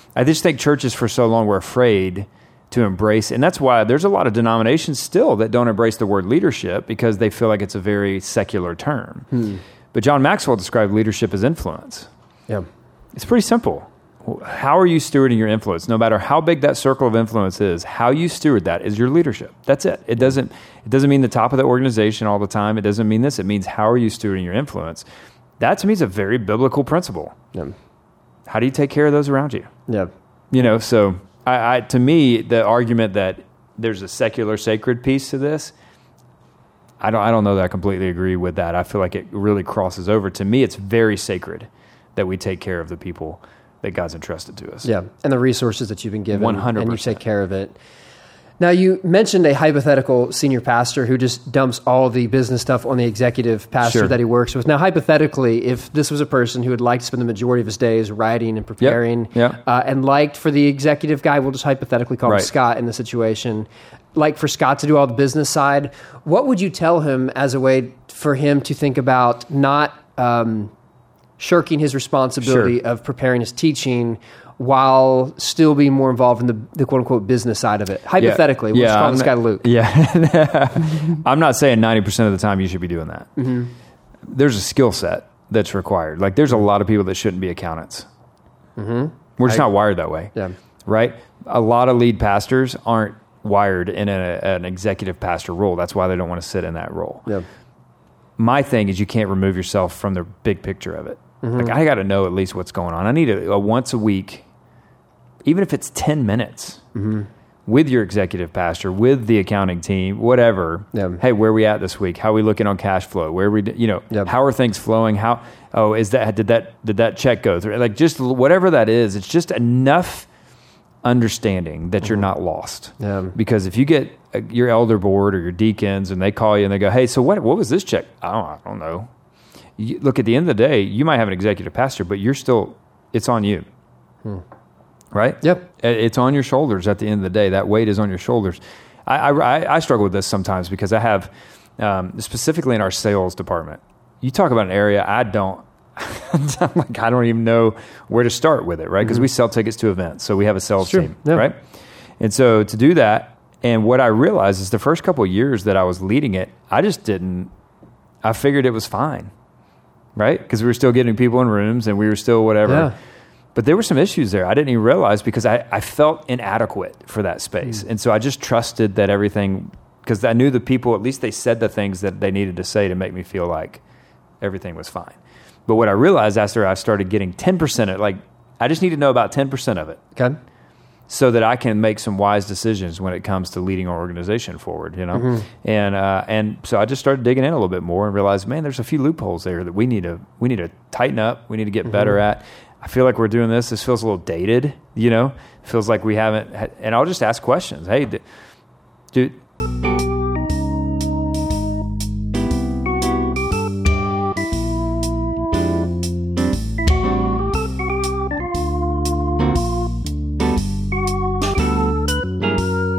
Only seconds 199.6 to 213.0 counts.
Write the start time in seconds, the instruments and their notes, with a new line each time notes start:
Already playing: tonewheel organ B1
199.83 hollow-body jazz guitar G3 B3 F#4 A4, tonewheel organ G4
199.99 closed hi-hat
200.36 tonewheel organ D#4
200.49 tonewheel organ C#2, kick, open hi-hat
201.00 closed hi-hat
201.34 open hi-hat
201.50 tonewheel organ G#1, kick, open hi-hat
202.00 closed hi-hat
202.34 hollow-body jazz guitar B3 E4 G4, open hi-hat
202.50 tonewheel organ C2, kick, open hi-hat
202.86 tonewheel organ F#4
203.02 hollow-body jazz guitar B3 E4 G4, closed hi-hat
203.36 tonewheel organ G4, open hi-hat
203.51 tonewheel organ G2 A4, kick, open hi-hat
203.85 tonewheel organ G4, kick, ride
204.36 tonewheel organ G2 E4, open hi-hat
204.52 tonewheel organ A#1, kick, open hi-hat
205.03 closed hi-hat
205.37 tonewheel organ A#1
205.52 tonewheel organ F2, hollow-body jazz guitar G#3 D4 G4, kick, open hi-hat
206.03 closed hi-hat
206.37 hollow-body jazz guitar G3 C4 D4, open hi-hat
206.53 tonewheel organ A1, kick, open hi-hat
206.78 tonewheel organ E4
206.87 tonewheel organ F#4, kick, ride
207.03 hollow-body jazz guitar G3 C4 D4
207.39 tonewheel organ G4
207.53 tonewheel organ C2 A4, kick, open hi-hat
207.79 tonewheel organ F#4
207.90 tonewheel organ G4
208.03 closed hi-hat
208.31 tonewheel organ D4
208.38 tonewheel organ C2 F4
208.54 tonewheel organ D2, kick, open hi-hat
209.05 closed hi-hat
209.39 hollow-body jazz guitar D3 A#3 C4 F#4
209.55 tonewheel organ A#1, kick, open hi-hat
210.05 tonewheel organ D2, closed hi-hat
210.40 hollow-body jazz guitar G3 B3 F#4 A4, open hi-hat
210.56 tonewheel organ G1, kick, open hi-hat
210.92 tonewheel organ F#4
211.07 closed hi-hat
211.41 tonewheel organ G4, snare, open hi-hat
211.55 tonewheel organ D2 G4, hollow-body jazz guitar G3 B3 F#4 A4, kick, open hi-hat
211.60 tonewheel organ A4
212.08 tonewheel organ B4, closed hi-hat
212.24 tonewheel organ F#2
212.40 tonewheel organ G2 A#4, hollow-body jazz guitar F#3 A#3 E4 G#4
212.58 tonewheel organ F#2, kick, open hi-hat